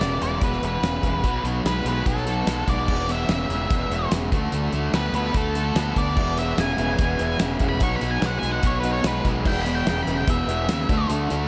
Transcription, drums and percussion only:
0.01 snare loud
0.01 closed hi-hat medium
0.22 closed hi-hat medium
0.41 kick loud
0.41 closed hi-hat medium
0.53 snare soft
0.63 closed hi-hat medium
0.83 snare loud
0.83 closed hi-hat loud
1.03 kick medium
1.03 closed hi-hat medium
1.24 kick loud
1.24 closed hi-hat medium
1.45 closed hi-hat medium
1.66 snare loud
1.66 closed hi-hat medium
1.86 closed hi-hat medium
2.06 kick loud
2.06 closed hi-hat loud
2.17 snare soft
2.27 closed hi-hat medium
2.47 snare loud
2.47 closed hi-hat loud
2.68 kick medium
2.68 closed hi-hat medium
2.88 kick loud
2.88 crash medium
3.09 closed hi-hat medium
3.29 snare loud
3.29 closed hi-hat medium
3.50 closed hi-hat medium
3.70 kick loud
3.70 closed hi-hat medium
3.92 closed hi-hat medium
4.11 snare loud
4.11 closed hi-hat loud
4.32 kick loud
4.32 closed hi-hat medium
4.52 closed hi-hat medium
4.72 closed hi-hat medium
4.93 snare loud
4.93 closed hi-hat medium
5.14 closed hi-hat medium
5.34 kick loud
5.34 closed hi-hat medium
5.55 closed hi-hat medium
5.76 snare loud
5.76 closed hi-hat loud
5.96 kick medium
5.96 closed hi-hat medium
6.17 kick loud
6.17 crash medium
6.37 closed hi-hat medium
6.58 snare loud
6.58 closed hi-hat medium
6.69 snare soft
6.78 closed hi-hat medium
6.99 kick loud
6.99 closed hi-hat loud
7.19 closed hi-hat medium
7.39 snare loud
7.39 closed hi-hat loud
7.59 kick medium
7.59 closed hi-hat medium
7.80 kick loud
7.80 closed hi-hat loud
8.01 closed hi-hat medium
8.22 snare loud
8.22 closed hi-hat medium
8.43 closed hi-hat medium
8.63 kick loud
8.63 closed hi-hat loud
8.83 closed hi-hat medium
9.04 snare loud
9.04 closed hi-hat loud
9.25 kick medium
9.25 closed hi-hat medium
9.45 kick loud
9.45 crash loud
9.66 snare soft
9.66 closed hi-hat medium
9.87 snare loud
9.87 closed hi-hat medium
10.07 closed hi-hat medium
10.28 kick loud
10.28 closed hi-hat loud
10.49 closed hi-hat medium
10.69 snare loud
10.69 closed hi-hat loud
10.89 kick loud
10.89 closed hi-hat medium
11.10 closed hi-hat medium
11.30 closed hi-hat medium

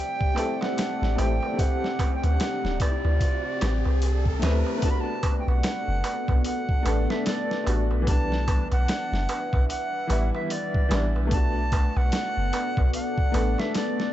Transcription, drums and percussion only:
0.21 kick medium
0.36 open hi-hat medium
0.36 darbuka tek medium
0.61 snare medium
0.61 darbuka tek soft
0.78 snare loud
0.78 open hi-hat medium
0.78 darbuka tek soft
1.03 snare soft
1.18 open hi-hat medium
1.18 darbuka tek medium
1.43 darbuka tek soft
1.59 kick loud
1.59 open hi-hat medium
1.59 darbuka tek soft
1.84 snare soft
1.99 kick medium
1.99 open hi-hat medium
1.99 darbuka tek medium
2.23 closed hi-hat soft
2.23 darbuka tek soft
2.40 snare loud
2.40 open hi-hat medium
2.40 darbuka tek soft
2.65 snare soft
2.80 kick medium
2.80 open hi-hat medium
2.80 darbuka tek medium
3.05 darbuka tek soft
3.21 kick medium
3.21 open hi-hat medium
3.21 darbuka tek soft
3.61 snare loud
3.61 open hi-hat medium
3.61 darbuka tek medium
3.85 darbuka tek soft
4.02 open hi-hat medium
4.02 darbuka tek soft
4.26 kick loud
4.42 snare loud
4.42 open hi-hat medium
4.42 darbuka tek medium
4.66 darbuka tek soft
4.82 kick loud
4.82 open hi-hat medium
4.82 darbuka tek soft
5.23 kick medium
5.23 open hi-hat medium
5.23 darbuka tek loud
5.48 darbuka tek soft
5.63 snare loud
5.63 open hi-hat medium
5.63 darbuka tek soft
6.04 open hi-hat medium
6.04 darbuka tek medium
6.28 kick medium
6.28 darbuka tek medium
6.45 open hi-hat medium
6.45 darbuka tek soft
6.69 kick medium
6.86 open hi-hat medium
6.86 darbuka tek medium
7.10 snare medium
7.10 darbuka tek medium
7.26 snare loud
7.26 open hi-hat medium
7.26 darbuka tek soft
7.51 snare soft
7.67 open hi-hat medium
7.67 darbuka tek medium
7.91 darbuka tek soft
8.07 kick loud
8.07 open hi-hat medium
8.07 darbuka tek soft
8.32 snare soft
8.48 kick medium
8.48 open hi-hat medium
8.48 darbuka tek medium
8.71 closed hi-hat soft
8.71 darbuka tek medium
8.88 snare loud
8.88 open hi-hat medium
8.88 darbuka tek soft
9.14 snare soft
9.29 open hi-hat medium
9.29 darbuka tek medium
9.53 kick medium
9.53 darbuka tek medium
9.69 open hi-hat medium
9.69 darbuka tek soft
10.10 open hi-hat medium
10.10 darbuka tek medium
10.35 darbuka tek soft
10.50 open hi-hat medium
10.50 darbuka tek soft
10.74 kick loud
10.91 snare loud
10.91 open hi-hat medium
10.91 darbuka tek loud
11.16 darbuka tek soft
11.31 kick loud
11.31 open hi-hat medium
11.31 darbuka tek soft
11.72 kick loud
11.72 open hi-hat medium
11.72 darbuka tek loud
11.97 darbuka tek soft
12.12 snare loud
12.12 open hi-hat medium
12.12 darbuka tek soft
12.53 open hi-hat medium
12.53 darbuka tek medium
12.77 kick medium
12.77 darbuka tek soft
12.93 open hi-hat medium
12.93 darbuka tek soft
13.18 kick loud
13.34 open hi-hat medium
13.34 darbuka tek medium
13.58 snare medium
13.58 darbuka tek soft
13.74 snare loud
13.74 open hi-hat medium
13.74 darbuka tek soft
14.00 snare soft

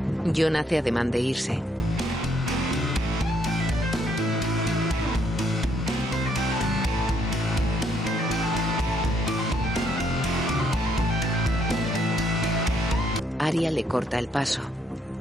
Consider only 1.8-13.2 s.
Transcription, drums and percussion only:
1.99 snare loud
1.99 ride medium
2.24 ride medium
2.48 snare soft
2.48 ride medium
2.73 ride medium
2.96 kick loud
2.96 ride loud
3.21 kick medium
3.21 ride medium
3.44 ride medium
3.69 kick medium
3.69 ride medium
3.93 snare loud
3.93 ride loud
4.17 ride medium
4.42 ride loud
4.67 ride medium
4.91 kick loud
4.91 ride loud
5.15 kick medium
5.15 ride medium
5.39 ride medium
5.63 kick medium
5.63 ride medium
5.88 snare loud
5.88 ride medium
6.12 ride medium
6.35 ride medium
6.61 ride medium
6.84 kick loud
6.84 ride medium
7.09 kick medium
7.09 ride medium
7.32 ride medium
7.57 kick medium
7.57 ride medium
7.82 snare loud
7.82 ride loud
8.07 ride medium
8.31 ride medium
8.56 ride medium
8.79 kick loud
8.79 ride loud
9.04 kick medium
9.04 ride medium
9.28 ride loud
9.52 kick medium
9.52 ride medium
9.76 snare loud
9.76 ride loud
10.00 ride medium
10.24 ride loud
10.49 ride medium
10.73 kick loud
10.73 ride loud
10.98 kick medium
10.98 ride medium
11.22 ride medium
11.46 kick medium
11.46 ride medium
11.70 snare loud
11.70 ride loud
11.95 ride medium
12.18 ride loud
12.43 ride medium
12.67 kick loud
12.67 ride loud
12.91 kick medium
12.91 ride medium
13.16 ride medium

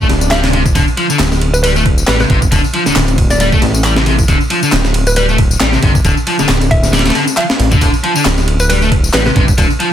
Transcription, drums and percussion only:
0.09 snare medium
0.09 ride medium
0.21 tambourine medium
0.31 snare loud
0.31 clap loud
0.31 ride medium
0.31 tambourine medium
0.44 snare loud
0.44 ride medium
0.44 tambourine soft
0.53 ride medium
0.66 kick medium
0.66 tambourine medium
0.75 kick loud
0.75 ride medium
0.75 tambourine medium
0.88 tambourine soft
0.97 ride medium
1.10 tambourine medium
1.19 snare loud
1.19 clap loud
1.19 ride medium
1.19 tambourine medium
1.32 snare medium
1.32 tambourine soft
1.41 ride medium
1.54 tambourine medium
1.64 ride medium
1.64 tambourine medium
1.76 tambourine soft
1.86 kick loud
1.86 ride medium
1.98 tambourine medium
2.08 snare loud
2.08 clap loud
2.08 ride medium
2.08 tambourine medium
2.20 snare medium
2.20 tambourine soft
2.30 kick loud
2.30 ride medium
2.42 kick medium
2.42 tambourine medium
2.52 kick loud
2.52 ride medium
2.52 tambourine medium
2.64 tambourine soft
2.74 ride medium
2.86 snare soft
2.86 tambourine medium
2.96 snare loud
2.96 clap loud
2.96 ride medium
2.96 tambourine medium
3.08 ride soft
3.08 tambourine soft
3.18 kick medium
3.18 ride medium
3.30 snare soft
3.30 tambourine medium
3.40 ride medium
3.40 tambourine medium
3.52 kick loud
3.52 tambourine soft
3.62 snare medium
3.62 ride medium
3.75 tambourine medium
3.84 clap loud
3.84 ride medium
3.84 tambourine medium
3.96 snare loud
3.96 tambourine soft
4.06 ride medium
4.19 kick loud
4.19 tambourine medium
4.28 kick loud
4.28 ride medium
4.28 tambourine medium
4.41 tambourine soft
4.50 ride medium
4.63 tambourine medium
4.72 snare loud
4.72 clap loud
4.72 ride medium
4.72 tambourine medium
4.85 snare medium
4.85 tambourine soft
4.94 ride medium
5.07 tambourine medium
5.16 ride medium
5.16 tambourine medium
5.29 tambourine soft
5.38 kick loud
5.38 ride medium
5.51 tambourine medium
5.60 snare loud
5.60 clap loud
5.60 ride medium
5.60 tambourine medium
5.73 snare medium
5.73 tambourine soft
5.83 kick medium
5.83 ride medium
5.95 kick loud
5.95 tambourine medium
6.05 kick loud
6.05 ride medium
6.05 tambourine medium
6.17 tambourine soft
6.27 ride medium
6.39 snare medium
6.39 tambourine medium
6.49 snare loud
6.49 clap loud
6.49 ride medium
6.49 tambourine medium
6.61 ride soft
6.61 tambourine soft
6.71 kick medium
6.71 ride medium
6.83 snare soft
6.83 tambourine medium
6.93 snare medium
6.93 ride medium
6.93 tambourine medium
6.99 snare medium
6.99 ride medium
7.06 snare medium
7.06 ride medium
7.06 tambourine soft
7.10 snare medium
7.10 ride medium
7.15 snare medium
7.15 ride medium
7.28 tambourine medium
7.37 clap loud
7.37 ride medium
7.37 tambourine medium
7.50 snare loud
7.50 tambourine soft
7.60 ride medium
7.72 kick loud
7.72 tambourine medium
7.81 kick loud
7.81 ride medium
7.81 tambourine medium
7.94 tambourine soft
8.04 ride medium
8.16 tambourine medium
8.25 snare loud
8.25 clap loud
8.25 ride medium
8.25 tambourine soft
8.38 snare medium
8.38 tambourine soft
8.48 ride medium
8.60 tambourine medium
8.69 ride medium
8.69 tambourine soft
8.82 tambourine soft
8.92 kick medium
8.92 ride medium
9.04 tambourine medium
9.14 snare loud
9.14 clap loud
9.14 ride medium
9.14 tambourine medium
9.26 snare medium
9.26 tambourine soft
9.36 kick loud
9.36 ride medium
9.48 kick loud
9.48 tambourine medium
9.58 kick loud
9.58 ride medium
9.58 tambourine medium
9.70 tambourine soft
9.80 ride medium

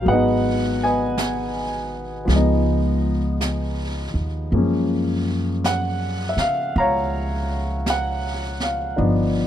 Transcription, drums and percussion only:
0.05 brush sweep soft
1.18 brush sweep soft
1.18 snare soft
1.18 hi-hat pedal soft
2.29 brush sweep soft
2.29 snare soft
3.41 brush sweep soft
3.41 snare soft
3.41 hi-hat pedal medium
4.52 brush sweep soft
5.64 brush sweep soft
5.64 snare soft
5.64 hi-hat pedal soft
6.37 snare soft
6.75 brush sweep soft
7.86 brush sweep soft
7.86 snare soft
7.86 hi-hat pedal soft
8.60 snare soft
8.96 brush sweep soft

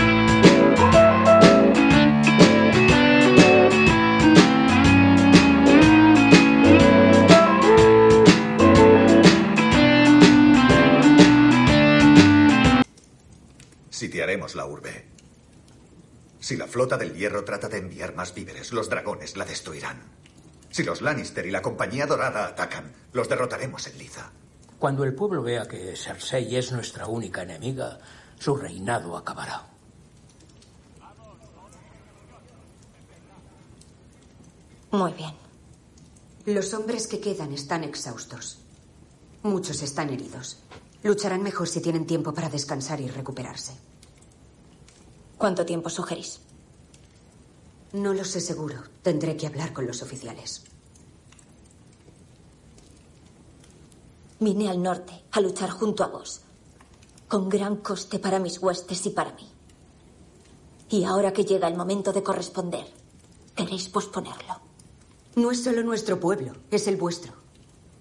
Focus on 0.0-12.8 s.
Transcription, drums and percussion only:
0.28 kick medium
0.28 closed hi-hat medium
0.43 snare loud
0.43 closed hi-hat medium
0.76 closed hi-hat medium
0.92 kick loud
0.92 closed hi-hat medium
1.25 closed hi-hat medium
1.41 snare loud
1.41 closed hi-hat medium
1.75 closed hi-hat medium
1.90 kick loud
1.90 closed hi-hat medium
2.23 closed hi-hat medium
2.39 snare loud
2.39 closed hi-hat medium
2.73 snare soft
2.73 closed hi-hat medium
2.88 kick loud
2.88 closed hi-hat medium
3.21 closed hi-hat medium
3.37 snare loud
3.37 closed hi-hat medium
3.70 closed hi-hat medium
3.86 kick loud
3.86 closed hi-hat medium
4.20 kick medium
4.20 closed hi-hat medium
4.35 snare loud
4.35 closed hi-hat medium
4.68 closed hi-hat medium
4.84 kick loud
4.84 closed hi-hat medium
5.17 closed hi-hat medium
5.33 snare loud
5.33 closed hi-hat medium
5.66 closed hi-hat medium
5.82 kick loud
5.82 closed hi-hat medium
6.15 closed hi-hat medium
6.31 snare loud
6.31 closed hi-hat medium
6.64 closed hi-hat medium
6.79 kick loud
6.79 closed hi-hat medium
7.13 closed hi-hat medium
7.28 snare loud
7.28 closed hi-hat medium
7.62 closed hi-hat medium
7.77 kick loud
7.77 closed hi-hat medium
8.10 kick medium
8.10 closed hi-hat medium
8.26 snare loud
8.26 closed hi-hat medium
8.59 closed hi-hat medium
8.75 kick loud
8.75 closed hi-hat medium
9.08 closed hi-hat medium
9.23 snare loud
9.23 closed hi-hat medium
9.56 closed hi-hat medium
9.71 kick loud
9.71 closed hi-hat medium
10.05 closed hi-hat medium
10.21 snare loud
10.21 closed hi-hat medium
10.54 closed hi-hat medium
10.69 kick loud
10.69 closed hi-hat medium
11.02 closed hi-hat medium
11.18 snare loud
11.18 closed hi-hat medium
11.51 closed hi-hat medium
11.67 kick loud
11.67 closed hi-hat medium
12.00 kick medium
12.00 closed hi-hat medium
12.16 snare loud
12.16 closed hi-hat medium
12.49 closed hi-hat medium
12.64 kick loud
12.64 closed hi-hat medium

